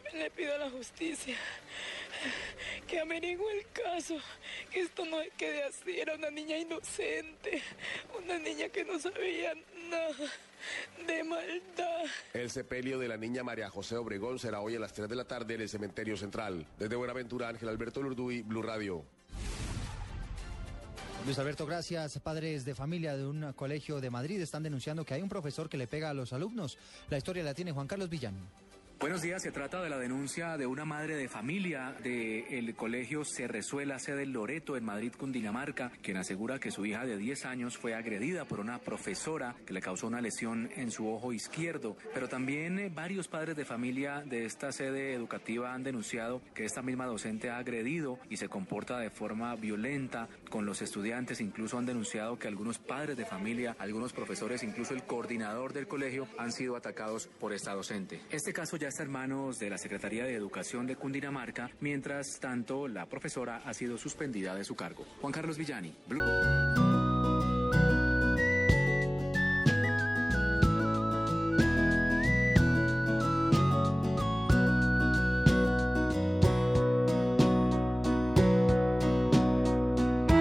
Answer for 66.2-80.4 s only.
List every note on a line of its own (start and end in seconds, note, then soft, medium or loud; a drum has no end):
66.20 66.40 A#1 medium
66.20 66.79 F#6 medium
66.26 66.42 C#4 soft
66.26 66.42 F#4 soft
66.26 66.43 A#4 soft
66.42 66.74 C#2 medium
66.42 66.75 A#3 medium
66.42 66.76 C#4 soft
66.42 66.76 F#4 medium
66.42 66.76 A#4 medium
66.76 67.69 B1 medium
66.76 66.92 B2 medium
66.76 66.92 D#3 medium
66.76 66.92 F#3 medium
66.76 66.92 B3 medium
66.76 66.92 D#4 medium
66.76 66.90 B4 medium
66.76 66.89 D6 medium
66.89 67.24 B3 soft
66.89 67.23 D#4 soft
66.89 67.23 B4 soft
66.89 67.73 D#6 medium
66.94 67.25 F#3 soft
67.24 67.39 F#3 soft
67.24 67.39 B3 soft
67.24 67.40 D#4 soft
67.24 67.40 B4 soft
67.40 67.72 F#3 medium
67.40 67.72 B3 medium
67.40 67.73 D#4 soft
67.40 67.72 B4 medium
67.71 68.33 B1 medium
67.71 67.89 B2 medium
67.71 67.89 D#3 medium
67.71 67.89 F#3 medium
67.71 67.89 B3 medium
67.71 67.89 D#4 medium
67.71 67.88 B4 medium
67.71 68.37 F#6 medium
67.89 68.22 F#3 soft
67.89 68.22 B3 soft
67.89 68.21 D#4 soft
67.89 68.20 B4 soft
68.21 68.35 F#3 soft
68.21 68.36 B3 soft
68.21 68.37 D#4 soft
68.21 68.37 B4 soft
68.37 68.68 F#2 medium
68.37 68.69 F#3 medium
68.37 68.70 B3 medium
68.37 68.70 D#4 soft
68.37 68.70 B4 medium
68.37 69.03 B6 medium
68.69 69.62 F#1 medium
68.69 68.86 F#3 medium
68.69 68.86 C#4 medium
68.69 68.86 F#4 medium
68.69 68.85 A4 medium
68.69 kick medium
68.69 closed hi-hat medium
68.86 69.19 C#4 soft
68.86 69.18 F#4 soft
68.86 69.17 A4 soft
69.02 closed hi-hat soft
69.19 69.34 C#4 soft
69.19 69.34 F#4 soft
69.19 69.34 A4 soft
69.34 69.66 F#3 medium
69.34 69.67 C#4 medium
69.34 69.67 F#4 soft
69.34 69.67 A4 soft
69.34 69.65 A6 medium
69.34 closed hi-hat soft
69.66 70.27 G#1 medium
69.66 69.83 G#3 medium
69.66 69.83 B3 medium
69.66 69.83 E4 medium
69.66 69.82 G#4 medium
69.66 69.85 G#6 medium
69.66 snare medium
69.66 closed hi-hat medium
69.83 70.16 B3 soft
69.83 70.15 E4 soft
69.83 70.14 G#4 medium
69.83 69.90 B6 medium
69.89 70.02 G#6 medium
69.99 70.07 G6 medium
69.99 closed hi-hat soft
70.06 70.31 G#6 medium
70.15 70.31 B3 soft
70.15 70.31 E4 soft
70.15 70.31 G#4 soft
70.30 70.61 B1 medium
70.30 70.63 G#3 medium
70.30 70.63 B3 medium
70.30 70.64 E4 medium
70.30 70.35 G#6 medium
70.30 closed hi-hat soft
70.34 70.64 G#4 medium
70.34 70.65 F#6 medium
70.62 71.55 A1 medium
70.62 70.79 A2 medium
70.62 70.79 E3 medium
70.62 70.80 A3 medium
70.62 70.80 C#4 medium
70.62 70.78 E4 medium
70.62 70.81 E6 medium
70.62 kick medium
70.62 closed hi-hat medium
70.79 71.12 A3 soft
70.79 71.11 C#4 soft
70.79 71.10 E4 medium
70.79 70.86 F#6 medium
70.85 70.98 E6 medium
70.94 71.03 D#6 medium
70.94 closed hi-hat soft
71.02 71.51 E6 medium
71.11 71.28 A3 soft
71.11 71.28 C#4 soft
71.11 71.27 E4 medium
71.27 71.60 E3 medium
71.27 71.61 A3 medium
71.27 71.61 C#4 medium
71.27 71.61 E4 medium
71.27 closed hi-hat soft
71.52 71.62 F#6 medium
71.58 72.21 E1 medium
71.58 71.77 E2 medium
71.58 71.77 B2 medium
71.58 71.77 E3 medium
71.58 71.77 G#3 medium
71.58 71.76 B3 medium
71.58 72.27 G#6 medium
71.58 snare medium
71.58 closed hi-hat medium
71.63 71.76 E4 medium
71.77 72.10 E3 soft
71.77 72.09 G#3 soft
71.77 72.09 B3 medium
71.77 72.09 E4 medium
71.91 closed hi-hat soft
72.10 72.25 E3 soft
72.10 72.25 G#3 soft
72.10 72.26 B3 soft
72.10 72.25 E4 soft
72.23 72.55 B1 medium
72.23 72.56 E3 soft
72.23 72.58 G#3 medium
72.23 72.58 B3 medium
72.23 72.59 B6 medium
72.23 closed hi-hat soft
72.28 72.57 E4 medium
72.56 73.49 E1 loud
72.56 72.73 E2 medium
72.56 72.73 B2 medium
72.56 72.73 E3 medium
72.56 72.73 A3 medium
72.56 72.73 C#4 medium
72.56 72.74 E4 medium
72.56 73.23 F#6 medium
72.56 kick medium
72.56 closed hi-hat medium
72.75 73.07 E3 soft
72.75 73.06 A3 soft
72.75 73.06 C#4 soft
72.75 73.05 E4 soft
72.88 closed hi-hat soft
73.06 73.21 E3 soft
73.06 73.22 A3 soft
73.06 73.22 C#4 soft
73.06 73.22 E4 soft
73.20 73.54 E3 medium
73.20 73.54 A3 medium
73.20 73.55 C#4 medium
73.20 73.52 E6 medium
73.20 closed hi-hat medium
73.25 73.55 E4 medium
73.52 74.14 F#1 medium
73.52 73.70 F#2 medium
73.52 73.70 C#3 medium
73.52 73.70 F#3 medium
73.52 73.71 A3 medium
73.52 73.71 C#4 medium
73.52 73.88 D#6 medium
73.52 snare medium
73.52 closed hi-hat medium
73.56 73.70 F#4 medium
73.71 74.03 F#3 soft
73.71 74.03 A3 soft
73.71 74.03 C#4 medium
73.71 74.02 F#4 medium
73.85 closed hi-hat soft
74.03 74.18 F#3 soft
74.03 74.19 A3 soft
74.03 74.19 C#4 soft
74.03 74.18 F#4 medium
74.17 74.48 A1 medium
74.17 74.50 F#3 medium
74.17 74.51 A3 medium
74.17 74.51 C#4 medium
74.17 74.22 D#6 medium
74.17 closed hi-hat soft
74.21 74.51 F#4 medium
74.21 74.51 C#6 medium
74.49 75.42 B1 loud
74.49 74.66 B2 medium
74.49 74.67 F#3 medium
74.49 74.67 B3 medium
74.49 74.66 D#4 medium
74.49 74.65 F#4 medium
74.49 76.11 F#6 medium
74.49 kick loud
74.49 closed hi-hat medium
74.67 75.00 B3 soft
74.67 74.99 D#4 soft
74.67 74.98 F#4 medium
74.82 closed hi-hat soft
75.00 75.15 B3 soft
75.00 75.15 D#4 soft
75.00 75.15 F#4 soft
75.14 75.47 F#3 medium
75.14 75.48 B3 medium
75.14 75.48 D#4 medium
75.14 75.48 F#4 medium
75.14 closed hi-hat medium
75.46 76.08 B1 medium
75.46 75.63 B2 medium
75.46 75.64 F#3 medium
75.46 75.64 B3 medium
75.46 75.64 D#4 medium
75.46 75.63 F#4 medium
75.46 kick medium
75.46 snare medium
75.46 closed hi-hat medium
75.65 75.96 B3 medium
75.65 75.95 D#4 medium
75.65 75.94 F#4 medium
75.79 closed hi-hat soft
75.95 76.12 B3 soft
75.95 76.12 D#4 medium
75.95 76.11 F#4 medium
76.10 76.41 F#2 medium
76.10 76.44 F#3 medium
76.10 76.43 B3 medium
76.10 closed hi-hat soft
76.14 76.44 D#4 medium
76.14 76.45 F#4 medium
76.42 77.36 B1 medium
76.42 77.08 B2 medium
76.42 77.39 F#3 medium
76.42 77.07 F#3 medium
76.42 77.09 B3 medium
76.42 77.08 D#4 medium
76.42 kick medium
76.42 closed hi-hat medium
76.46 77.09 F#4 medium
76.75 78.04 B3 medium
76.75 kick medium
76.75 closed hi-hat soft
77.08 77.40 F#3 medium
77.08 77.39 B3 medium
77.08 77.71 D#4 medium
77.08 77.39 D#4 medium
77.08 77.39 F#4 medium
77.08 closed hi-hat medium
77.39 78.32 B1 medium
77.39 78.05 B2 medium
77.39 78.36 F#3 medium
77.39 78.05 F#3 medium
77.39 78.06 B3 medium
77.39 78.04 D#4 medium
77.39 78.03 F#4 medium
77.39 snare medium
77.39 closed hi-hat medium
77.71 79.01 D#4 medium
77.71 closed hi-hat soft
78.04 78.68 B3 medium
78.04 78.36 B3 soft
78.04 78.36 D#4 medium
78.04 78.36 F#4 medium
78.04 closed hi-hat soft
78.36 79.29 B1 medium
78.36 79.01 B2 medium
78.36 78.99 F#3 medium
78.36 79.32 F#3 medium
78.36 79.00 B3 medium
78.36 79.01 D#4 medium
78.36 79.01 F#4 loud
78.36 kick loud
78.36 closed hi-hat medium
78.69 79.97 B3 medium
78.69 kick soft
78.69 closed hi-hat soft
79.00 79.33 F#3 medium
79.00 79.33 B3 medium
79.00 79.32 D#4 medium
79.00 79.64 D#4 medium
79.00 79.32 F#4 medium
79.00 closed hi-hat medium
79.32 80.25 B1 medium
79.32 79.98 B2 medium
79.32 80.36 F#3 medium
79.32 79.98 F#3 medium
79.32 79.98 B3 medium
79.32 79.97 D#4 medium
79.32 79.96 F#4 medium
79.32 snare medium
79.32 closed hi-hat medium
79.65 80.36 D#4 medium
79.65 closed hi-hat medium
79.97 80.36 B3 medium
79.97 80.29 B3 soft
79.97 80.30 D#4 soft
79.97 80.29 F#4 medium
79.97 closed hi-hat medium
80.29 80.41 E2 medium
80.29 80.41 B2 medium
80.29 80.41 E3 medium
80.29 80.41 G#3 medium
80.29 80.41 B3 medium
80.29 80.41 E4 loud
80.29 80.41 G#4 medium
80.29 80.41 B5 medium
80.29 kick loud
80.29 ride medium